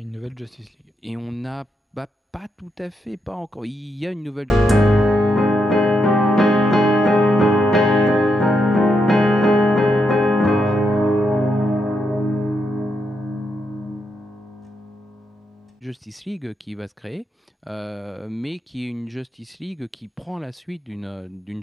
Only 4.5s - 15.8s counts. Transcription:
Already playing: analog synth bass G#1, analog synth pad A#2 G#3 C#4, grand piano A#3 C#4 F4 G#4 A#4
4.69 analog synth bass G#1, grand piano G#2 G#3 C4 D#4 G#4, analog synth pad C3 G#3 D#4, closed hi-hat
5.36 grand piano G#3 C4 D#4 G#4
5.70 grand piano G#3 C4 D#4 G#4
6.04 grand piano G#3 C4 D#4 G4
6.38 grand piano G#3 C4 D#4 G#4
6.71 grand piano G#3 C4 D#4 G#4
7.05 grand piano G#3 C4 D#4 G#4
7.39 grand piano G#2 G#3 C4 D#4 G#4
7.73 grand piano G#3 C4 D#4 G#4
8.07 grand piano G#3 C4 D#4 G#4
8.40 grand piano G#3 C4 D#4 A#4
8.74 grand piano G#3 C4 D#4 F4
9.08 grand piano G#3 C4 D#4 G#4
9.42 grand piano G#3 C4 D#4 G#4
9.76 grand piano G#3 C4 D#4 G#4
10.08 grand piano G#3 C4 D#4 G#4
10.40 grand piano G#1 G#3 C4, analog synth pad C3 G#3 D#4
10.45 grand piano D#4 G#4

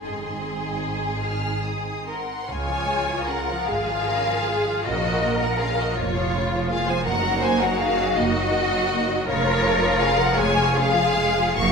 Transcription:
Already playing: double bass section G#1, cello section G#2, viola section C4 D#4, violin section G#4 C6
1.23 violin section F6
1.64 violin section D#6
2.07 violin section A#4 F#5 C6
2.47 double bass section C#2, viola section C#3 F4, cello section F4, violin section C#5 G#5
2.68 viola section F3
2.88 viola section G#3
3.08 viola section F3
3.26 viola section C#3, violin section A#4 F#5
3.49 viola section F3
3.65 double bass section G#1, viola section G#3, violin section G#4 F5, cello section G#4
3.88 viola section F3
4.06 viola section C#3, cello section A#4
4.29 viola section F3
4.46 viola section G#3, cello section G#4
4.67 viola section F3
4.83 double bass section A#1, viola section C#3, violin section F#4 D#5, cello section A#4
5.05 viola section F3
5.23 viola section A#3
5.39 viola section F3, violin section A#4 F#5
5.58 viola section C#3, violin section G#4 F5
5.78 viola section F3, violin section F#4 D#5
5.93 violin section F4, cello section F4
5.97 double bass section F1, viola section A#3, violin section C#5
6.16 viola section F3
6.35 viola section C#3
6.53 viola section F3
6.68 viola section A#3, violin section G#4 F5
6.87 viola section F3, violin section C5 G#5
7.04 double bass section F#1, viola section D#3 D#4, cello section F#4, violin section A#4 F#5
7.23 viola section F#3
7.41 viola section A#3, violin section C5 G#5
7.59 viola section F#3, violin section A#4 F#5
7.77 viola section D#3, violin section G#4 F5
7.97 viola section F#3
8.15 double bass section F#1, viola section A#3, violin section F#4 D#5
8.34 viola section F#3
8.52 viola section D#3
8.71 viola section F#3
8.90 viola section A#3
9.09 viola section F#3
9.27 double bass section F1, viola section C#3 F4, violin section F4 C#5, cello section A#4
9.45 viola section F3
9.63 viola section G#3
9.81 viola section F3
9.99 viola section C#3, violin section G#4 F5
10.17 viola section F3, violin section A#4 F#5
10.36 double bass section F1, viola section G#3, cello section G#4, violin section C#5 G#5
10.56 viola section F3
10.75 viola section C#3, violin section G#4 F5
10.96 viola section F3
11.17 viola section G#3
11.37 viola section F3
11.55 double bass section F#1, viola section D#3 D#4, cello section F#4, violin section F5 C#6

